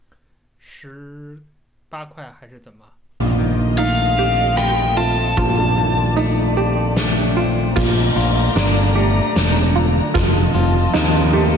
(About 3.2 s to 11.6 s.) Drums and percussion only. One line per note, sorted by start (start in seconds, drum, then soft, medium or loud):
3.78 closed hi-hat soft
4.57 cross-stick medium
4.57 closed hi-hat soft
5.37 kick medium
5.37 closed hi-hat soft
6.17 closed hi-hat soft
6.97 snare medium
6.97 closed hi-hat soft
7.77 kick medium
7.77 snare soft
7.77 crash medium
8.57 snare medium
8.57 closed hi-hat medium
9.36 snare medium
9.36 closed hi-hat medium
10.15 kick medium
10.15 snare medium
10.15 closed hi-hat medium
10.94 snare medium
10.94 closed hi-hat medium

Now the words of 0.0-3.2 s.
十八块还是怎么？